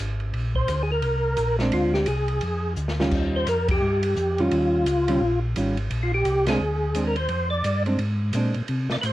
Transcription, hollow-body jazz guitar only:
1.60 G#3 C4 D4
2.99 D#3 G3 C#4 F4
4.40 D#3 G3 C#4 F4
5.08 D#3 G3 C#4 F4
5.56 D#3 G3 C#4 F4
6.47 G#3 C4 D4
6.95 G#3 C4 D4
7.86 G#3 C4 D4
8.35 G#3 C4 D4

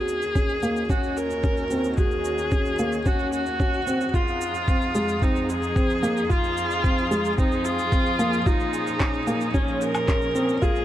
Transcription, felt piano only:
Already playing: F#4
0.36 C#4
0.63 A#3
0.90 C#4
1.44 C#4
1.71 C4
1.98 F#4
2.52 C#4
2.79 A#3
3.06 C#4
3.60 C#4
3.87 C4
4.14 F4
4.68 C4
4.95 G#3
5.22 C4
5.76 C4
6.03 A#3
6.29 F4
6.84 C4
7.11 G#3
7.38 C4
7.92 C4
8.19 A#3
8.46 F4
9.00 C#4
9.27 A#3
9.54 C#4
10.08 C#4
10.35 C4
10.62 F4

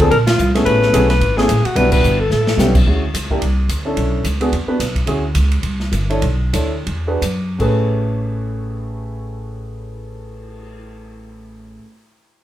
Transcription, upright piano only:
0.00 F3 A#3 C4 D4 G#4
0.54 A3 B3 C#4 E4 G#4
0.93 A3 B3 C#4 E4 G#4
1.37 A3 B3 C#4 E4 G#4
1.76 G3 B3 D4 E4 F#4
2.59 G3 B3 C#4 E4 G4
2.87 G#3 C#4 E4 F#4
3.30 A#3 D4 E4 G4
3.85 C#4 D4 E4 A4
4.40 B3 D4 F#4 G#4
4.68 B3 D4 F#4 B4
5.07 C#4 E4 F#4 G#4
6.10 D4 E4 A4 C#5
6.53 D4 E4 A4 C#5
7.07 D4 F#4 G#4 B4
7.59 A2 A3 C#4 G#4 B4

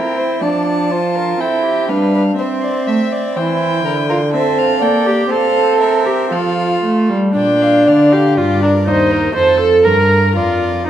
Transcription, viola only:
Already playing: C4
0.42 F3
1.40 C4
1.89 G3
2.39 C4
3.36 E3
3.85 D3
4.34 C4
4.82 A#3
5.30 C4
6.32 F3
6.84 A3
7.09 G3
7.36 D4
8.12 G4
8.37 F4
8.62 D4
8.87 D#4
9.35 C5
9.60 A4
9.85 A#4
10.35 F4

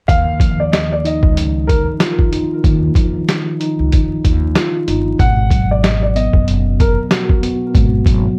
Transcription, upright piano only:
0.08 F5
0.60 D5
0.72 D#5
0.92 D5
1.06 D#5
1.67 A#4
5.19 F#5
5.71 D5
5.83 D#5
6.03 D5
6.16 D#5
6.80 A#4

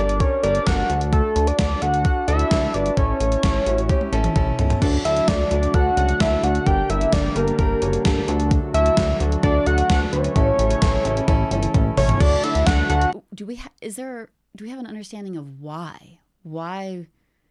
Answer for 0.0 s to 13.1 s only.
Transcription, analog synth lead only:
Already playing: D5
0.20 C#5
0.43 D5
0.67 F#5
1.13 A4
1.47 D5
1.82 F#5
2.28 E5
2.74 D5
2.97 C#5
5.05 E5
5.28 D5
5.74 F#5
5.97 F#5
6.20 E5
6.44 F#5
6.67 G5
6.90 E5
7.13 D5
7.36 A#4
8.74 E5
9.43 D5
9.67 F#5
9.90 F#5
10.13 C#5
11.97 C#5
12.20 D5
12.43 E5
12.66 F#5
12.90 F#5

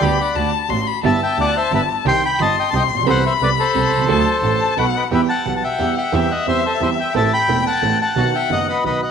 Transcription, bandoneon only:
Already playing: D5 G5
0.21 D5 F#5
1.05 E5 A5
1.23 E5 G5
1.41 D5 F#5
1.57 C5 E5
1.75 B4 E5
2.08 G5 C6
2.25 G5 B5
2.41 D#5 A5
2.59 D#5 G5
2.70 A5
2.76 D#5 G5
3.09 C5 F#5
3.26 C5 E5
3.42 B4 D5
3.60 A4 C5
4.78 F#4 B4
4.96 B4 D#5
5.13 B4 E5
5.29 F#5 A5
5.56 A5
5.63 E5 G5
5.97 E5 G5
6.31 D#5 F#5
6.48 C5 E5
6.65 A4 C5
6.82 C5 E5
7.00 E5 G5
7.16 E5 A5
7.33 G5 B5
7.67 F#5 A5
8.02 F#5 A5
8.35 E5 G5
8.52 D#5 F#5
8.69 B4 D#5
8.86 B4 D#5
9.03 D#5 F#5

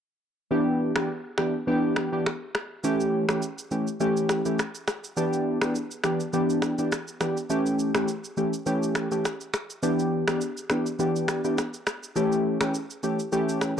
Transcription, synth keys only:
0.51 E3 B3 D4 G4
0.96 E3 B3 D4 G4
1.38 E3 B3 D4 G4
1.67 E3 B3 D4 G4
2.12 E3 B3 D4 G4
2.84 E3 A3 C#4 G4
3.29 E3 A3 C#4 G4
3.71 E3 A3 C#4 G4
4.00 E3 A3 C#4 G4
4.45 E3 A3 C#4 G4
5.17 E3 B3 D4 G4
5.62 E3 B3 D4 G4
6.04 E3 B3 D4 G4
6.33 E3 B3 D4 G4
6.78 E3 B3 D4 G4
7.21 E3 B3 D4 G4
7.50 E3 A3 C#4 G4
7.95 E3 A3 C#4 G4
8.37 E3 A3 C#4 G4
8.66 E3 A3 C#4 G4
9.11 E3 A3 C#4 G4
9.83 E3 B3 D4 G4
10.28 E3 B3 D4 G4
10.70 E3 B3 D4 G4
10.99 E3 B3 D4 G4
11.44 E3 B3 D4 G4
12.16 E3 A3 C#4 G4
12.61 E3 A3 C#4 G4
13.03 E3 A3 C#4 G4
13.32 E3 A3 C#4 G4

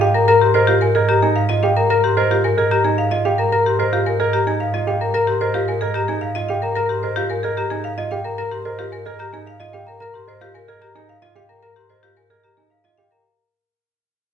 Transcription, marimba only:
0.01 F5
0.14 A#4
0.28 A#4
0.41 G4
0.54 C5
0.67 G4
0.81 A#4
0.95 G#4
1.09 G4
1.22 G#4
1.36 F5
1.49 D#5
1.63 F5
1.76 A#4
1.90 A#4
2.04 G4
2.17 C5
2.31 G4
2.44 A#4
2.58 G#4
2.71 G4
2.85 G#4
2.98 F5
3.11 D#5
3.25 F5
3.38 A#4
3.52 A#4
3.66 G4
3.80 C5
3.93 G4
4.06 A#4
4.20 G#4
4.33 G4
4.47 G#4
4.60 F5
4.74 D#5
4.87 F5
5.01 A#4
5.14 A#4
5.27 G4
5.41 C5
5.54 G4
5.68 A#4
5.81 G#4
5.94 G4
6.08 G#4
6.21 F5
6.35 D#5
6.48 F5
6.62 A#4
6.75 A#4
6.89 G4
7.03 C5
7.16 G4
7.30 A#4
7.43 G#4
7.57 G4
7.70 G#4
7.84 F5
7.98 D#5
8.11 F5
8.24 A#4
8.38 A#4
8.51 G4
8.65 C5
8.79 G4
8.93 A#4
9.06 G#4
9.20 G4
9.34 G#4
9.47 F5
9.60 D#5
9.74 F5
9.88 A#4
10.02 A#4
10.15 G4
10.29 C5
10.42 G4
10.55 A#4
10.68 G#4
10.82 G4
10.96 G#4
11.09 F5
11.22 D#5
11.36 F5
11.49 A#4
11.63 A#4
11.76 G4
11.89 C5
12.03 G4
12.17 A#4
12.30 G#4
12.44 G4
12.57 G#4
12.70 F5
12.84 D#5
12.98 F5
13.11 A#4

